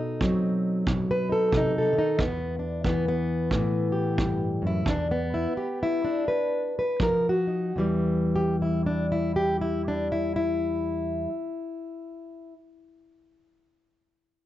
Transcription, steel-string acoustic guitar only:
0.00 0.86 B2 medium
0.00 1.28 D#4 soft
0.00 1.09 A4 soft
0.22 1.93 F#3 medium
0.22 2.17 C4 soft
0.87 2.16 B2 medium
1.11 1.32 B4 medium
1.29 1.54 D#4 soft
1.29 1.76 A4 medium
1.53 1.93 C3 medium
1.57 1.97 D#4 medium
1.78 2.21 A4 medium
1.93 2.19 D#3 medium
1.99 2.20 D#4 medium
2.18 3.51 E2 medium
2.18 2.59 B3 medium
2.59 2.85 D4 soft
2.85 3.49 E3 medium
2.85 3.07 B3 medium
3.08 4.42 B3 medium
3.52 4.88 A2 medium
3.52 4.85 E3 soft
3.92 4.64 G4 soft
4.17 4.60 G2 medium
4.62 4.87 F#2 medium
4.67 4.88 E4 medium
4.87 5.46 E2 medium
4.87 5.11 D4 medium
5.11 6.04 B3 medium
5.34 5.57 E4 medium
5.57 5.81 G4 medium
5.83 6.28 E4 medium
6.05 6.72 D4 medium
6.28 6.76 B4 medium
6.79 7.02 B4 medium
7.01 7.72 F3 medium
7.01 7.26 A#4 medium
7.29 7.77 F#4 medium
7.47 7.73 D#4 soft
7.76 11.26 E2 medium
7.76 11.28 E3 medium
7.76 11.29 G3 medium
8.36 8.55 G4 medium
8.62 8.81 E4 medium
8.86 9.06 D4 medium
9.12 9.31 E4 medium
9.36 9.56 G4 medium
9.61 9.81 E4 medium
9.88 10.07 D4 medium
10.12 10.32 E4 medium
10.36 12.53 E4 medium

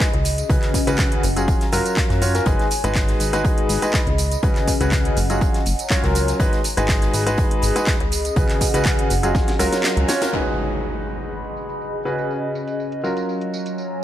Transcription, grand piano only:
0.50 0.77 C#3 medium
0.50 0.77 C#4 medium
0.50 0.77 F#4 medium
0.50 0.77 G#4 medium
0.50 0.77 B4 medium
0.87 1.22 C#3 medium
0.87 1.22 C#4 medium
0.87 1.22 F#4 medium
0.87 1.22 G#4 medium
0.87 1.22 B4 loud
1.36 1.63 F#3 medium
1.36 1.63 C#4 medium
1.36 1.63 F4 medium
1.36 1.63 F#4 medium
1.36 1.63 G#4 medium
1.72 2.19 F#3 medium
1.72 2.19 C#4 medium
1.72 2.19 F4 medium
1.72 2.19 F#4 medium
1.72 2.19 A#4 loud
2.22 2.33 C#4 medium
2.22 2.33 F4 medium
2.22 2.33 F#4 medium
2.22 2.33 C#5 medium
2.35 2.45 C#4 medium
2.35 2.45 F4 medium
2.35 2.45 F#4 medium
2.35 2.45 A#4 medium
2.46 2.64 G#3 medium
2.46 2.64 D#4 medium
2.46 2.64 F#4 medium
2.46 2.64 G#4 medium
2.46 2.64 B4 loud
2.84 3.30 G#3 medium
2.84 3.30 D#4 medium
2.84 3.30 F#4 medium
2.84 3.30 G#4 medium
2.84 3.30 B4 loud
3.33 3.79 G#3 medium
3.33 3.79 D#4 medium
3.33 3.79 F#4 medium
3.33 3.79 G#4 medium
3.33 3.79 B4 loud
3.82 3.99 G#3 medium
3.82 3.99 D#4 medium
3.82 3.99 F#4 medium
3.82 3.99 G#4 medium
3.82 3.99 B4 loud
4.43 4.70 C#3 medium
4.43 4.70 C#4 medium
4.43 4.70 F#4 medium
4.43 4.70 G#4 medium
4.43 4.70 B4 medium
4.81 5.15 C#3 medium
4.81 5.15 C#4 medium
4.81 5.15 F#4 medium
4.81 5.15 G#4 medium
4.81 5.15 B4 loud
5.30 5.57 F#3 medium
5.30 5.57 C#4 medium
5.30 5.57 F4 medium
5.30 5.57 F#4 medium
5.30 5.57 G#4 medium
5.90 6.02 F#3 medium
5.90 6.02 C#4 medium
5.90 6.02 F4 medium
5.90 6.02 F#4 medium
5.90 6.02 C#5 medium
6.04 6.37 F#3 medium
6.04 6.37 C#4 medium
6.04 6.37 F4 medium
6.04 6.37 F#4 medium
6.04 6.37 A#4 medium
6.40 6.57 G#3 loud
6.40 6.57 D#4 medium
6.40 6.57 F#4 medium
6.40 6.57 G#4 medium
6.40 6.57 B4 loud
6.77 7.23 G#3 medium
6.77 7.23 D#4 medium
6.77 7.23 F#4 medium
6.77 7.23 G#4 medium
6.77 7.23 B4 loud
7.26 7.73 G#3 loud
7.26 7.73 D#4 medium
7.26 7.73 F#4 medium
7.26 7.73 G#4 medium
7.26 7.73 B4 loud
7.76 7.92 G#3 medium
7.76 7.92 D#4 medium
7.76 7.92 F#4 medium
7.76 7.92 G#4 medium
7.76 7.92 B4 loud
8.36 8.64 C#3 medium
8.36 8.64 C#4 medium
8.36 8.64 F#4 medium
8.36 8.64 G#4 medium
8.36 8.64 B4 medium
8.74 9.09 C#3 medium
8.74 9.09 C#4 medium
8.74 9.09 F#4 medium
8.74 9.09 G#4 medium
8.74 9.09 B4 loud
9.23 9.50 F#3 medium
9.23 9.50 C#4 medium
9.23 9.50 F4 medium
9.23 9.50 F#4 medium
9.23 9.50 G#4 medium
9.59 10.06 F#3 medium
9.59 10.06 C#4 medium
9.59 10.06 F4 medium
9.59 10.06 F#4 medium
9.59 10.06 A#4 loud
10.08 10.20 C#4 medium
10.08 10.20 F4 medium
10.08 10.20 F#4 medium
10.08 10.20 C#5 medium
10.22 10.31 C#4 medium
10.22 10.31 F4 medium
10.22 10.31 F#4 medium
10.22 10.31 A#4 medium
10.33 12.03 G#3 medium
10.33 12.03 D#4 medium
10.33 12.03 F#4 medium
10.33 12.03 G#4 medium
10.33 12.03 B4 medium
12.05 13.01 C#3 medium
12.05 13.01 C#4 medium
12.05 13.01 F#4 medium
12.05 13.01 G#4 medium
12.05 13.01 B4 medium
13.04 14.04 F#3 medium
13.04 14.04 C#4 medium
13.04 14.04 F4 medium
13.04 14.04 F#4 medium
13.04 14.04 A#4 medium

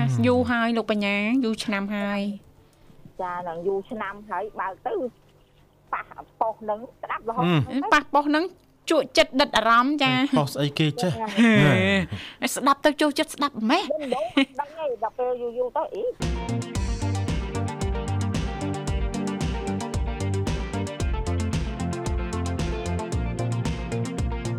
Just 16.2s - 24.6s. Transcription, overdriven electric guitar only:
16.22 16.32 A#3 medium
16.35 16.45 A#4 medium
16.48 16.55 A#3 medium
16.61 16.68 A#3 loud
16.75 16.85 G3 medium
16.88 16.92 A#3 medium
17.01 17.08 A#3 medium
17.15 17.21 G3 medium
17.28 17.38 G3 medium
17.41 17.48 G3 medium
17.54 17.59 D4 medium
17.68 17.72 G3 medium
17.81 17.88 G3 medium
17.94 18.04 G3 loud
18.07 18.14 A#3 medium
18.21 18.25 G3 medium
18.34 18.44 G3 medium
18.48 18.58 G4 medium
18.61 18.68 G3 medium
18.74 18.81 G3 loud
18.87 18.97 G3 medium
19.01 19.05 A#3 medium
19.14 19.21 A#3 medium
19.27 19.34 G3 medium
19.41 19.51 G3 medium
19.54 19.61 G3 medium
19.67 19.71 D4 medium
19.80 19.84 G3 medium
19.94 20.00 G3 medium
20.07 20.17 G3 loud
20.20 20.27 A#3 medium
20.34 20.38 G3 medium
20.47 20.57 G3 medium
20.60 20.70 G4 medium
20.73 20.80 G3 medium
20.87 20.93 G3 loud
21.00 21.10 F3 medium
21.13 21.17 A3 medium
21.26 21.33 A3 medium
21.40 21.46 F3 medium
21.53 21.63 F3 medium
21.66 21.73 F3 medium
21.79 21.83 C4 medium
21.93 21.97 F3 medium
22.06 22.13 F3 medium
22.19 22.29 F3 loud
22.33 22.39 A3 medium
22.46 22.50 F3 medium
22.59 22.69 F3 medium
22.73 22.83 F4 medium
22.86 22.92 F3 medium
22.99 23.06 F3 loud
23.12 23.22 A#3 medium
23.26 23.30 D4 medium
23.39 23.45 D4 medium
23.52 23.59 A#3 medium
23.65 23.75 A#3 medium
23.79 23.85 A#3 medium
23.92 23.96 F4 medium
24.05 24.09 A#3 medium
24.19 24.25 A#3 medium
24.32 24.42 A#3 medium
24.45 24.49 A#3 medium

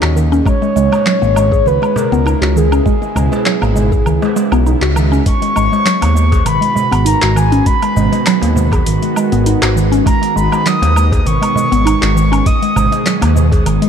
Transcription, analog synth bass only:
0.03 0.41 D#2 medium
0.76 0.88 C#2 loud
1.22 1.61 G#1 medium
1.66 1.78 C#2 medium
2.12 2.35 C#2 medium
2.42 2.81 C#2 medium
3.16 3.28 C#2 loud
3.62 4.01 G#1 medium
4.06 4.18 C#2 medium
4.52 4.75 B1 loud
4.82 5.21 C#2 medium
5.57 5.69 G#1 loud
6.03 6.41 D#2 medium
6.46 6.58 G#1 medium
6.92 7.15 G#1 medium
7.22 7.61 G#1 medium
7.96 8.08 G#1 loud
8.42 8.81 D#2 medium
8.86 8.98 G#1 medium
9.32 9.55 G#1 medium
9.62 10.01 G#1 medium
10.36 10.48 G#1 loud
10.82 11.21 D#2 medium
11.26 11.38 G#1 medium
11.72 11.95 G#1 medium
12.02 12.41 G#1 medium
12.76 12.88 G#1 loud
13.22 13.61 D#2 medium
13.66 13.78 G#1 medium

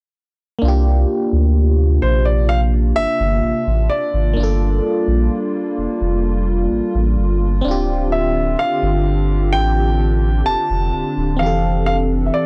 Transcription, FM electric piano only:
0.59 4.31 A#3 medium
0.59 4.33 D4 medium
0.65 4.35 F4 medium
0.65 4.36 G4 medium
4.33 7.60 A#3 medium
4.33 7.61 D4 medium
4.40 7.63 F4 medium
4.40 7.64 A4 medium
7.61 11.34 C4 medium
7.61 11.36 D4 medium
7.68 11.38 F4 medium
7.68 11.39 G4 medium
11.37 12.45 E3 medium
11.37 12.45 C4 medium
11.43 12.45 G4 medium
11.43 12.45 A4 medium

